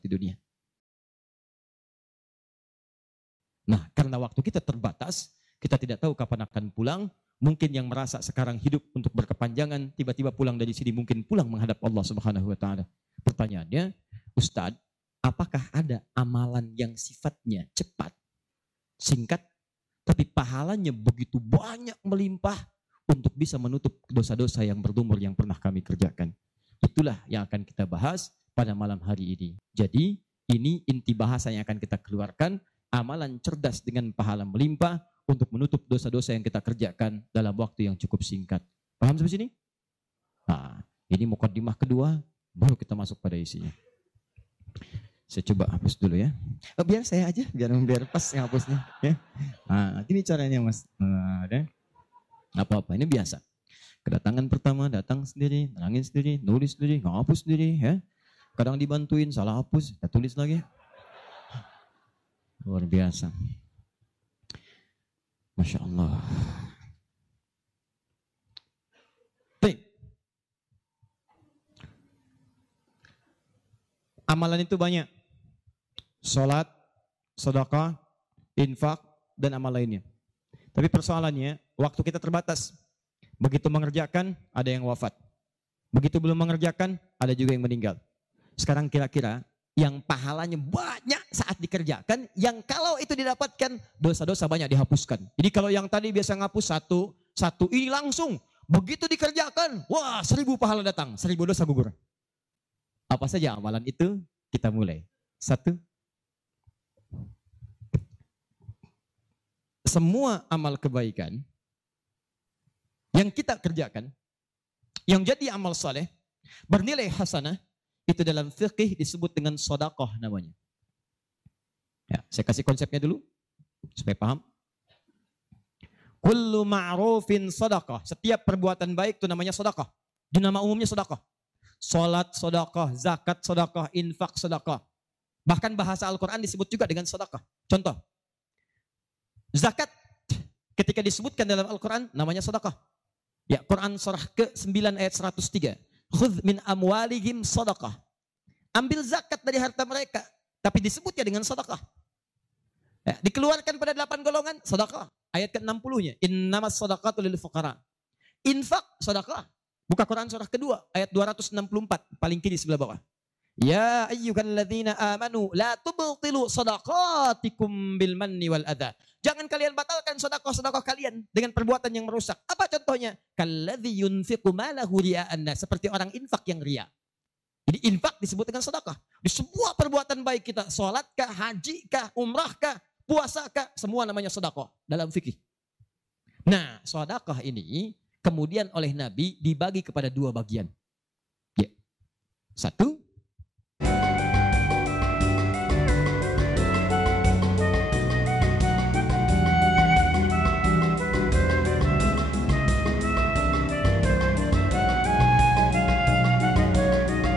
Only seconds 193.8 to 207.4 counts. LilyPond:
<<
  \new Staff \with { instrumentName = "Flute" } { \time 4/4 \key g \major \tempo 4 = 88 fis''8 g''4 e''4 fis''16 d''16 b'8 c''16 d''16 | e''8 fis''8 r8 ees''4 fis''16 dis''16 fis''8 g''16 fis''16~ | fis''4. e''4 b'8 c''8 d''16 e''16~ | e''16 r8 ees''8. e''4 d''8 c''8 d''16 e''16 |
fis''8 gis''4 f''4 fis''16 dis''16 cis''8 dis''16 f''16 | }
  \new Staff \with { instrumentName = "Nylon-string guitar" } { \time 4/4 \key g \major << { <d' fis' b'>8 <d' b'>8. <d' fis' b'>8. <d' fis' b'>8. <d' fis' b'>8. <d' fis' b'>16 r16 | <c' e' a'>16 r16 <c' e' a'>8. <c' e' a'>16 <c' e' a'>16 r16 <a dis' fis'>8. <a dis' fis'>8. <a dis' fis'>8 | <g d' fis'>16 r16 <g d' fis'>8. <g d' fis'>8. <g d' fis'>8 r16 <g d' fis'>16 <g d' fis'>8 <g d' fis'>16 r16 | <gis b e'>16 r16 <gis b e'>8 r16 <gis b e'>8. <e bes d'>8. <e bes d'>8. <e bes d'>16 r16 |
<fis gis dis'>16 r16 <fis gis dis'>8. <fis gis dis'>16 <fis gis dis'>16 r16 <fis gis dis'>16 r16 <fis gis dis'>16 <fis gis dis'>8. <fis gis dis'>8 | } \\ { g4 d4 g4 d4 | fis4 fis4 b,4 fis4 | e4 b,4 e4 b,4 | cis4 gis,4 c4 g,4 |
b,4 fis,4 b,4 fis,4 | } >> }
  \new Staff \with { instrumentName = "Fingered electric bass" } { \clef bass \time 4/4 \key g \major g,,8. g,16 g,,4 g,8 r16 d,16 g,,8. g,,16 | fis,,8. fis,16 fis,4 b,,8 r16 fis,16 b,,8. b,,16 | e,8. e16 e,4 e8 r16 b,,16 e,8. d,16 | cis,8. cis16 cis,4 c,8 r16 g,16 c,8. fis,16 |
b,,8. b,16 b,,4 b,8 r16 fis,16 b,,8. bes,,16 | }
  \new DrumStaff \with { instrumentName = "Drums" } \drummode { \time 4/4 <hh bd>16 ss16 hh16 <bd ss>16 <hh bd>16 <hh ss>16 hh16 <bd ss>16 <hh bd>16 ss16 hh16 <hh bd ss>16 <hh bd>16 ss16 hh16 <bd ss>16 | <hh bd>16 <hh ss>16 hh16 <hh bd ss>16 <hh bd>16 ss16 hh16 <bd ss>16 <hh bd>16 ss16 hh16 <hh bd ss>16 <hh bd>16 ss16 hh16 <hh bd ss>16 | <hh bd>16 ss16 hh16 <bd ss>16 <hh bd>16 <hh ss>16 hh16 <bd ss>16 <hh bd>16 ss16 hh16 <hh bd ss>16 <hh bd>16 ss16 hh16 <bd ss>16 | <hh bd>16 <hh ss>16 hh16 <hh bd ss>16 <hh bd>16 ss16 hh16 <bd ss>16 <hh bd>16 ss16 hh16 <hh bd ss>16 <hh bd>16 ss16 hh16 <hh bd ss>16 |
<hh bd>16 ss16 hh16 <bd ss>16 <hh bd>16 <hh ss>16 hh16 <bd ss>16 <hh bd>16 ss16 hh16 <hh bd ss>16 <hh bd>16 ss16 hh16 <bd ss>16 | }
>>